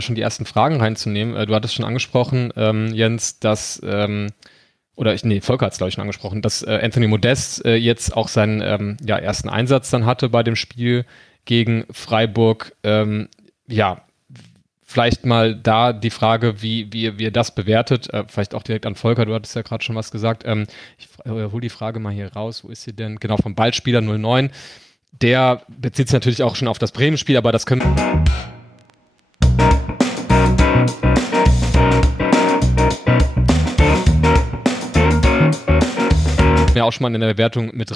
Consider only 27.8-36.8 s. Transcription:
27.84 fingered electric bass C#2, muted clean electric guitar stroke
27.96 clean electric guitar F#3 B3 D#4 G#4, closed hi-hat
28.13 fingered electric bass D#2, muted clean electric guitar stroke
28.26 kick, crash
29.42 fingered electric bass B1, muted clean electric guitar stroke, kick, closed hi-hat
29.59 clean electric guitar F#3 C#4 D#4 A#4, snare
29.71 muted clean electric guitar stroke, kick, closed hi-hat
29.88 muted fingered electric bass stroke, muted clean electric guitar stroke
30.00 snare, closed hi-hat
30.17 muted clean electric guitar stroke, closed hi-hat
30.30 fingered electric bass B1, clean electric guitar F#3 C#4 D#4 A#4, open hi-hat
30.46 muted clean electric guitar stroke, closed hi-hat
30.58 clean electric guitar F#3 C#4 D#4 B4, muted fingered electric bass stroke, kick, closed hi-hat
30.75 fingered electric bass B2
30.88 muted clean electric guitar stroke, closed hi-hat
31.03 fingered electric bass B1, clean electric guitar F#3 C#4 D#4 B4
31.16 muted clean electric guitar stroke, snare, closed hi-hat
31.32 clean electric guitar F#3 C#4 D#4 A#4, snare
31.45 fingered electric bass B1, muted clean electric guitar stroke, kick, open hi-hat
31.62 fingered electric bass A#1, muted clean electric guitar stroke, snare
31.74 fingered electric bass B1, clean electric guitar F#3 C#4 D#4 A#4, kick, closed hi-hat
31.91 snare
32.03 muted clean electric guitar stroke, kick, closed hi-hat
32.20 clean electric guitar F#3 C#4 D#4 B4, muted fingered electric bass stroke
32.33 clean electric guitar F#3 C#4 D#4 A#4, snare, closed hi-hat
32.48 closed hi-hat
32.61 fingered electric bass B1, muted clean electric guitar stroke, closed hi-hat
32.77 clean electric guitar F#3 C#4 D#4 A#4, closed hi-hat
32.90 muted clean electric guitar stroke, muted fingered electric bass stroke, closed hi-hat
33.07 fingered electric bass B2, clean electric guitar F#3 C#4 D#4 B4
33.20 muted clean electric guitar stroke, kick, closed hi-hat
33.36 fingered electric bass B1, muted clean electric guitar stroke
33.48 fingered electric bass D#2, snare, closed hi-hat
33.66 muted clean electric guitar stroke, snare
33.78 fingered electric bass D2, clean electric guitar F#3 C#4 D#4 A#4, kick, open hi-hat
33.94 muted clean electric guitar stroke, snare
34.06 fingered electric bass D#2, muted clean electric guitar stroke, kick, closed hi-hat
34.23 clean electric guitar A#3 C#4 F#4 A#4, snare
34.36 muted clean electric guitar stroke, kick, closed hi-hat
34.53 muted fingered electric bass stroke, muted clean electric guitar stroke
34.66 snare, closed hi-hat
34.81 muted clean electric guitar stroke, closed hi-hat
34.94 fingered electric bass D#2, clean electric guitar A#3 C#4 F#4 A#4, closed hi-hat
35.11 muted clean electric guitar stroke, closed hi-hat
35.23 clean electric guitar A#3 C#4 F#4 C#5, muted fingered electric bass stroke, kick, closed hi-hat
35.40 fingered electric bass D#3
35.52 muted clean electric guitar stroke, closed hi-hat
35.68 fingered electric bass D#2, clean electric guitar A#3 C#4 F#4 C#5
35.81 muted clean electric guitar stroke, snare, closed hi-hat
35.97 clean electric guitar A#3 C#4 F#4 A#4, snare
36.10 fingered electric bass D#2, muted clean electric guitar stroke, kick, open hi-hat
36.26 fingered electric bass D2, muted clean electric guitar stroke, snare
36.38 fingered electric bass D#2, clean electric guitar A#3 C#4 F#4 A#4, kick, closed hi-hat
36.56 snare
36.67 muted clean electric guitar stroke, kick, closed hi-hat

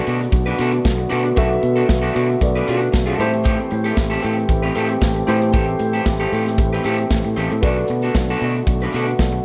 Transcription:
Already playing: french horn section D3 A3 B3 F#4, grand piano B3 F#4 A4 D5
0.07 fingered electric bass B2, clean electric guitar D4 F#4 A4, closed hi-hat
0.20 muted clean electric guitar stroke, closed hi-hat, shaker
0.32 fingered electric bass B1, muted clean electric guitar stroke, kick, closed hi-hat, shaker
0.46 clean electric guitar D4 F#4 B4, closed hi-hat, shaker
0.59 fingered electric bass B2, clean electric guitar D4 F#4 A4, closed hi-hat
0.72 muted clean electric guitar stroke, closed hi-hat, shaker
0.85 fingered electric bass B1, muted clean electric guitar stroke, kick, snare, shaker
0.98 muted clean electric guitar stroke, shaker
1.10 fingered electric bass B2, clean electric guitar D4 F#4 A4, closed hi-hat, shaker
1.24 muted clean electric guitar stroke, closed hi-hat, shaker
1.35 fingered electric bass B1, grand piano B3 F#4 A4 E5, clean electric guitar D4 F#4 A4, kick, closed hi-hat, shaker
1.50 muted clean electric guitar stroke, shaker
1.62 fingered electric bass B2, muted clean electric guitar stroke, closed hi-hat, shaker
1.76 clean electric guitar D4 F#4 A4, closed hi-hat, shaker
1.88 fingered electric bass B1, muted clean electric guitar stroke, kick, snare, shaker
2.02 clean electric guitar D4 F#4 A4, shaker
2.14 fingered electric bass B2, clean electric guitar D4 F#4 A4, closed hi-hat
2.29 muted clean electric guitar stroke, closed hi-hat, shaker
2.41 fingered electric bass B1, grand piano B3 F#4 A4 D5, muted clean electric guitar stroke, kick, closed hi-hat, shaker
2.55 clean electric guitar D4 F#4 B4, shaker
2.67 fingered electric bass B2, clean electric guitar D4 F#4 A4, closed hi-hat
2.81 muted clean electric guitar stroke, closed hi-hat, shaker
2.92 fingered electric bass B1, muted clean electric guitar stroke, kick, snare, shaker
3.06 clean electric guitar D4 F#4 A4, closed hi-hat, shaker
3.17 fingered electric bass A2, french horn section E3 C4 G4, grand piano A3 E4 G4 C5, clean electric guitar C4 G4 A4, closed hi-hat, shaker
3.33 muted clean electric guitar stroke, closed hi-hat, shaker
3.44 clean electric guitar C4 G4 A4, kick, closed hi-hat, shaker
3.58 muted clean electric guitar stroke, shaker
3.71 fingered electric bass A2, muted clean electric guitar stroke, closed hi-hat, shaker
3.84 clean electric guitar C4 G4 A4, closed hi-hat, shaker
3.97 fingered electric bass A1, muted clean electric guitar stroke, kick, snare, shaker
4.10 clean electric guitar C4 G4 A4, shaker
4.22 fingered electric bass A2, clean electric guitar C4 G4 A4, closed hi-hat
4.37 muted clean electric guitar stroke, closed hi-hat, shaker
4.49 fingered electric bass A1, muted clean electric guitar stroke, kick, closed hi-hat, shaker
4.62 clean electric guitar C4 G4 B4, closed hi-hat, shaker
4.75 fingered electric bass A2, clean electric guitar C4 G4 A4, closed hi-hat
4.89 muted clean electric guitar stroke, closed hi-hat, shaker
5.01 fingered electric bass A1, muted clean electric guitar stroke, kick, snare, shaker
5.15 muted clean electric guitar stroke, shaker
5.26 fingered electric bass A2, grand piano A3 E4 G4 C5, clean electric guitar C4 G4 A4, closed hi-hat, shaker
5.41 muted clean electric guitar stroke, closed hi-hat, shaker
5.53 fingered electric bass A1, clean electric guitar C4 G4 A4, kick, closed hi-hat, shaker
5.67 muted clean electric guitar stroke, shaker
5.79 fingered electric bass A2, muted clean electric guitar stroke, closed hi-hat, shaker
5.93 clean electric guitar C4 G4 A4, closed hi-hat, shaker
6.06 fingered electric bass A1, muted clean electric guitar stroke, kick, snare, shaker
6.20 clean electric guitar C4 G4 A4, shaker
6.32 fingered electric bass A2, clean electric guitar C4 G4 A4, open hi-hat, shaker
6.46 muted clean electric guitar stroke, snare, closed hi-hat, shaker
6.58 fingered electric bass A1, muted clean electric guitar stroke, kick, closed hi-hat, shaker
6.72 clean electric guitar C4 G4 B4, closed hi-hat, shaker
6.84 fingered electric bass A2, clean electric guitar C4 G4 A4, closed hi-hat, shaker
6.98 muted clean electric guitar stroke, closed hi-hat, shaker
7.10 fingered electric bass A1, muted clean electric guitar stroke, kick, snare, shaker
7.25 fingered electric bass A2, muted clean electric guitar stroke, shaker
7.37 fingered electric bass A1, clean electric guitar C4 G4 A4, closed hi-hat
7.50 fingered electric bass A2, muted clean electric guitar stroke, closed hi-hat, shaker
7.61 fingered electric bass B1, french horn section D3 B3 F#4, grand piano B3 F#4 A4 D5, clean electric guitar D4 F#4, kick, closed hi-hat, shaker
7.65 clean electric guitar A4
7.76 muted clean electric guitar stroke, shaker
7.88 fingered electric bass B2, muted clean electric guitar stroke, closed hi-hat, shaker
8.02 clean electric guitar D4 F#4 A4, closed hi-hat, shaker
8.14 fingered electric bass B1, muted clean electric guitar stroke, kick, snare, shaker
8.28 clean electric guitar D4 F#4 A4, shaker
8.41 fingered electric bass B2, clean electric guitar D4 F#4 A4, closed hi-hat
8.55 muted clean electric guitar stroke, closed hi-hat, shaker
8.67 fingered electric bass B1, muted clean electric guitar stroke, kick, closed hi-hat, shaker
8.80 clean electric guitar D4 F#4 B4, shaker
8.93 fingered electric bass B2, clean electric guitar D4 F#4 A4, closed hi-hat
9.07 muted clean electric guitar stroke, closed hi-hat, shaker
9.19 fingered electric bass B1, muted clean electric guitar stroke, kick, snare, shaker
9.33 muted clean electric guitar stroke, shaker

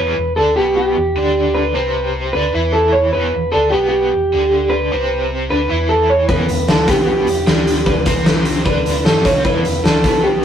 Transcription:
Already playing: fingered electric bass E1, overdriven electric guitar E2 E3, clean electric guitar B4
0.17 fingered electric bass E1, overdriven electric guitar E2
0.36 fingered electric bass D2, overdriven electric guitar D3 D4, clean electric guitar A4
0.56 fingered electric bass B1, overdriven electric guitar B2 B3, clean electric guitar G4
0.77 clean electric guitar G4
0.96 fingered electric bass E1, overdriven electric guitar E2
1.15 fingered electric bass D2, overdriven electric guitar D3 D4
1.55 clean electric guitar B4
1.74 fingered electric bass C2, overdriven electric guitar C3 C4
2.33 fingered electric bass D2, overdriven electric guitar D3 D4, clean electric guitar B4
2.54 fingered electric bass E2, overdriven electric guitar E3 E4
2.73 clean electric guitar A4
2.92 clean electric guitar C#5
3.13 fingered electric bass E1, overdriven electric guitar E2 E3, clean electric guitar B4
3.33 fingered electric bass E1, overdriven electric guitar E2
3.52 fingered electric bass D2, overdriven electric guitar D3 D4, clean electric guitar A4
3.70 fingered electric bass B1, overdriven electric guitar B2 B3, clean electric guitar G4
3.89 clean electric guitar G4
4.12 fingered electric bass E1, overdriven electric guitar E2
4.33 fingered electric bass D2, overdriven electric guitar D3 D4
4.70 clean electric guitar B4
4.92 fingered electric bass C2, overdriven electric guitar C3 C4
5.50 fingered electric bass D2, overdriven electric guitar D3 D4, clean electric guitar B4
5.69 fingered electric bass E2, overdriven electric guitar E3 E4
5.89 clean electric guitar A4
6.10 clean electric guitar C#5
6.28 fingered electric bass E1, overdriven electric guitar E2 E3, clean electric guitar B4, kick
6.49 fingered electric bass E1, overdriven electric guitar E2, closed hi-hat
6.68 fingered electric bass D2, overdriven electric guitar D3 D4, clean electric guitar A4, snare
6.88 fingered electric bass B1, overdriven electric guitar B2 B3, clean electric guitar G4, kick, closed hi-hat
7.08 clean electric guitar G4
7.27 fingered electric bass E1, overdriven electric guitar E2, closed hi-hat
7.47 fingered electric bass D2, overdriven electric guitar D3 D4, snare
7.67 closed hi-hat
7.86 clean electric guitar B4, kick
8.06 fingered electric bass C2, overdriven electric guitar C3 C4, kick, closed hi-hat
8.26 snare
8.45 closed hi-hat
8.65 fingered electric bass D2, overdriven electric guitar D3 D4, clean electric guitar B4, kick
8.86 closed hi-hat
9.05 fingered electric bass G1, overdriven electric guitar G2 G3, clean electric guitar A4, snare
9.25 fingered electric bass C2, overdriven electric guitar C3 C4, clean electric guitar C#5, kick, closed hi-hat
9.45 fingered electric bass E1, overdriven electric guitar E2 E3, clean electric guitar B4, kick
9.65 fingered electric bass E1, overdriven electric guitar E2, closed hi-hat
9.84 fingered electric bass D2, overdriven electric guitar D3 D4, clean electric guitar A4, snare
10.04 fingered electric bass B1, overdriven electric guitar B2 B3, kick, closed hi-hat
10.24 clean electric guitar G4

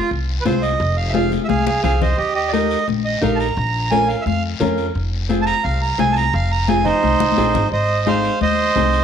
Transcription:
Already playing: accordion F4
0.11 upright bass C2, long guiro
0.41 nylon-string guitar C4, accordion B4
0.45 upright bass C2, nylon-string guitar F4 G#4, accordion C5, high conga, short guiro
0.62 accordion D#5, short guiro
0.80 upright bass F1, long guiro
0.97 accordion F5
1.09 accordion E5
1.13 nylon-string guitar C4 F4 G#4, accordion F5, high conga, short guiro
1.32 high conga, short guiro
1.44 accordion G#4 E5 F5
1.49 upright bass C2, high conga, long guiro
1.66 accordion G#4 F5, high conga
1.83 upright bass C2, nylon-string guitar C4 F4 G#4, accordion G#4 F5, low conga, short guiro
2.01 accordion C5 D#5, low conga, short guiro
2.18 upright bass D#2, accordion G4 D#5, long guiro
2.35 accordion G4 D#5
2.48 accordion D5
2.53 nylon-string guitar D#4 G4 A#4, accordion D#5, high conga, short guiro
2.71 short guiro
2.88 upright bass A#1, high conga, long guiro
3.05 accordion D#5
3.21 upright bass A#1, nylon-string guitar D#4 G4 A#4, accordion F5, high conga, short guiro
3.36 accordion A5
3.40 accordion A#5, short guiro
3.57 upright bass A#1, long guiro
3.91 nylon-string guitar C#4 F4 A#4, accordion G#5, high conga, short guiro
4.08 accordion F5, short guiro
4.21 accordion E5
4.26 upright bass F2, accordion F5, high conga, long guiro
4.60 upright bass F2, nylon-string guitar C#4 F4 A#4, high conga, low conga, short guiro
4.78 short guiro
4.95 upright bass F1, long guiro
5.29 nylon-string guitar C4 F4 G#4, high conga, short guiro
5.42 accordion A5
5.46 accordion A#5, short guiro
5.64 upright bass C2, accordion F5, long guiro
5.82 accordion A#5
5.98 upright bass C2, nylon-string guitar C4 F4 G#4, accordion G#5, high conga, short guiro
6.12 accordion A5, short guiro
6.17 accordion A#5
6.33 upright bass F1, accordion F5, long guiro
6.51 accordion A#5
6.68 nylon-string guitar C4 F4 G#4, accordion G#5, high conga, short guiro
6.84 accordion D#4 C5, low conga, short guiro
7.03 upright bass C2, high conga, long guiro
7.20 upright bass C2, high conga
7.32 high conga
7.37 upright bass A#1, nylon-string guitar C4 F4 G#4, short guiro
7.54 upright bass G#1, low conga, short guiro
7.72 upright bass G#1, accordion C5 D#5, long guiro
8.06 nylon-string guitar C4 D#4 G#4, accordion C5 F5, high conga, short guiro
8.24 short guiro
8.41 upright bass D#2, accordion C5 D#5, high conga, long guiro
8.76 upright bass C2, nylon-string guitar C4 D#4 G#4, high conga, short guiro
8.93 short guiro

